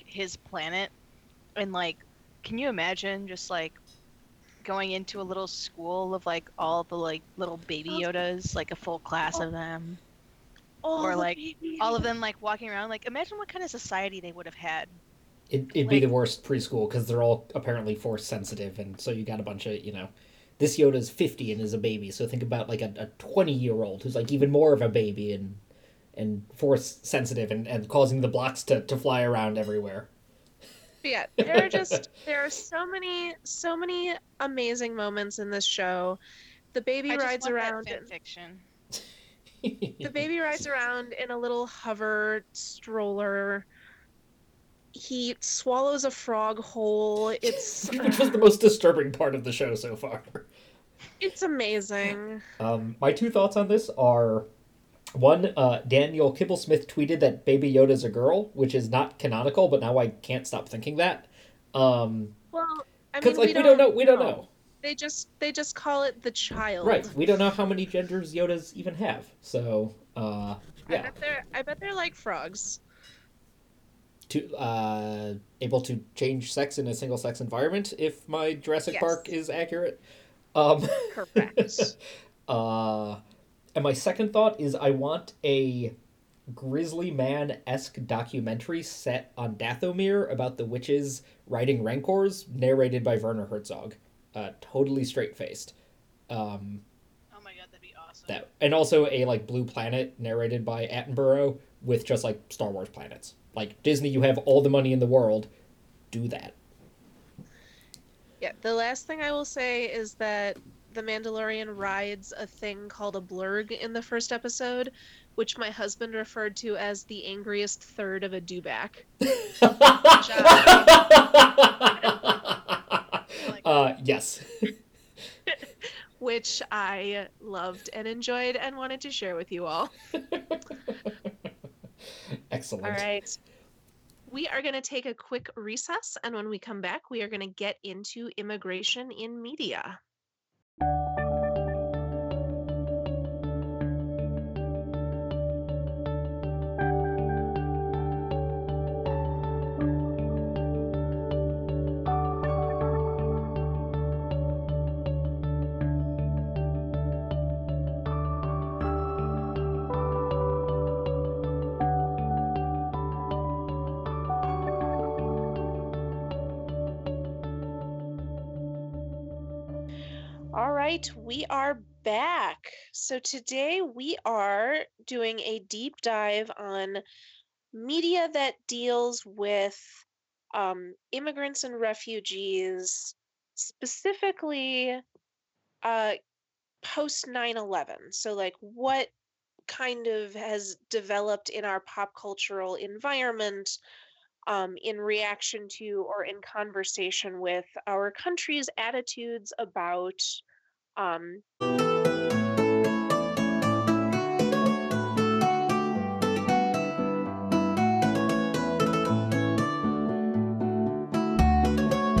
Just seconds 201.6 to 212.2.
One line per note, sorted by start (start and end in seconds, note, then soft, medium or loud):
201.60 201.79 B2 medium
201.60 201.95 B3 soft
201.60 201.95 E4 soft
201.60 201.77 G4 medium
201.60 201.96 G4 medium
201.79 202.30 E3 medium
201.79 202.03 A4 medium
202.05 202.26 B3 soft
202.05 202.26 E4 soft
202.05 202.27 G4 medium
202.05 202.29 B4 medium
202.30 202.82 A2 medium
202.30 202.55 C#5 medium
202.57 202.83 A3 soft
202.57 202.83 C#4 soft
202.57 202.84 E4 soft
202.57 202.84 A4 medium
202.84 203.26 A3 soft
202.84 203.26 C#4 soft
202.84 203.26 E4 soft
202.84 203.10 C#5 medium
203.10 203.61 E2 medium
203.10 203.36 D5 medium
203.37 203.78 A3 soft
203.37 203.78 C#4 soft
203.37 203.78 E4 soft
203.37 203.60 C#5 medium
203.62 204.13 A2 medium
203.62 203.89 D5 medium
203.87 204.08 A3 soft
203.87 204.08 C#4 soft
203.87 204.12 E4 medium
203.87 204.09 E4 medium
204.13 204.65 D3 medium
204.13 204.40 F#4 medium
204.39 204.63 A3 soft
204.39 204.63 D4 soft
204.39 204.64 F#4 soft
204.39 204.52 B4 medium
204.52 204.65 C#5 medium
204.64 205.06 A3 soft
204.64 205.07 D4 soft
204.64 205.07 F#4 soft
204.64 204.90 C#5 medium
204.90 205.41 A2 medium
204.90 205.17 B4 medium
205.16 205.58 A3 soft
205.16 205.58 D4 soft
205.16 205.59 F#4 medium
205.16 205.42 A4 medium
205.41 205.93 D3 medium
205.41 205.69 F#4 medium
205.69 205.90 A3 soft
205.69 205.90 D4 soft
205.69 205.90 F#4 medium
205.69 206.18 G4 medium
205.95 206.46 G2 medium
206.21 206.45 G3 soft
206.21 206.46 B3 soft
206.21 206.46 D4 soft
206.21 206.35 A4 medium
206.36 206.48 G4 medium
206.47 206.88 G3 soft
206.47 206.89 B3 soft
206.47 206.89 D4 medium
206.47 206.72 F#4 medium
206.74 207.24 D3 medium
206.74 207.51 E4 medium
206.98 207.40 G3 soft
206.98 207.40 B3 soft
206.98 207.40 D4 medium
207.25 207.76 G2 medium
207.50 207.71 G3 soft
207.50 207.72 B3 soft
207.50 207.72 D4 medium
207.50 207.76 E4 medium
207.77 208.27 A2 medium
207.77 208.04 F#4 medium
208.02 208.27 E3 soft
208.02 208.28 A3 soft
208.02 208.28 C#4 soft
208.02 208.15 B4 medium
208.15 208.28 C#5 medium
208.28 208.70 E3 soft
208.28 208.70 A3 soft
208.28 208.70 C#4 soft
208.28 208.54 C#5 medium
208.54 209.05 E2 medium
208.54 208.78 B4 medium
208.80 209.22 E3 soft
208.80 209.22 A3 soft
208.80 209.23 C#4 soft
208.80 208.86 A4 medium
208.86 208.93 B4 medium
208.93 209.05 A4 medium
209.05 209.58 A2 medium
209.05 209.30 B4 medium
209.32 209.53 E3 soft
209.32 209.54 A3 soft
209.32 209.54 C#4 soft
209.32 209.58 C#5 medium
209.58 210.08 D3 medium
209.58 211.09 D5 medium
209.83 210.07 A3 soft
209.83 210.07 D4 soft
209.83 210.08 F#4 medium
210.08 210.50 A3 soft
210.08 210.50 D4 soft
210.08 210.51 F#4 soft
210.34 210.85 A2 medium
210.60 211.02 A3 soft
210.60 211.02 D4 soft
210.60 211.03 F#4 medium
210.86 211.37 D3 medium
211.12 211.33 A3 soft
211.12 211.33 D4 soft
211.12 211.38 E4 medium
211.12 211.34 F#4 soft
211.39 211.93 D2 medium
211.39 211.89 D3 medium
211.39 211.63 F#4 medium
211.63 211.87 A3 soft
211.63 211.88 D4 soft
211.63 211.88 F#4 medium
211.63 211.77 B4 medium
211.78 211.90 C#5 medium
211.88 212.15 A3 soft
211.88 212.20 D4 soft
211.88 212.20 F#4 soft
211.88 212.17 C#5 medium
212.16 212.20 A1 medium
212.16 212.20 A3 medium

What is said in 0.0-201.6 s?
his planet, and like, can you imagine just like going into a little school of like all the like little baby. Yodas, like a full class of them, Oh, or, the like, baby. all of them like walking around. Like, imagine what kind of society they would have had. It, it'd be the worst preschool because they're all apparently force sensitive, and so you got a bunch of you know. This Yoda's fifty and is a baby, so think about like a, a twenty year old who's like even more of a baby and and force sensitive and, and causing the blocks to, to fly around everywhere. Yeah, there are just there are so many so many amazing moments in this show. The baby I just rides want around. that fan in- fiction. the baby rides around in a little hover stroller. He swallows a frog whole. It's Which was the most disturbing part of the show so far. it's amazing. Um, my two thoughts on this are one, uh, Daniel Kibblesmith tweeted that Baby Yoda's a girl, which is not canonical, but now I can't stop thinking that. Um, Well, I mean, like we don't know, we don't know. They just they just call it the child. Right, we don't know how many genders Yodas even have. So, uh, I bet they're I bet they're like frogs. to uh, able to change sex in a single sex environment if my Jurassic Yes. Park is accurate. Um, Correct. uh, and my second thought is I want a Grizzly Man esque documentary set on Dathomir about the witches riding rancors, narrated by Werner Herzog. Uh, totally straight faced. Um, Oh my god, that'd be awesome. that and also a like Blue Planet narrated by Attenborough with just like Star Wars planets. Like Disney, you have all the money in the world, do that. Yeah, the last thing I will say is that the Mandalorian rides a thing called a blurg in the first episode, which my husband referred to as the angriest third of a dewback. uh, yes. which I loved and enjoyed and wanted to share with you all. Excellent. All right. We are going to take a quick recess, and when we come back, we are going to get into immigration in media. All we are back. So today we are doing a deep dive on media that deals with um, immigrants and refugees, specifically uh, post 9 11. So, like, what kind of has developed in our pop cultural environment um, in reaction to or in conversation with our country's attitudes about um,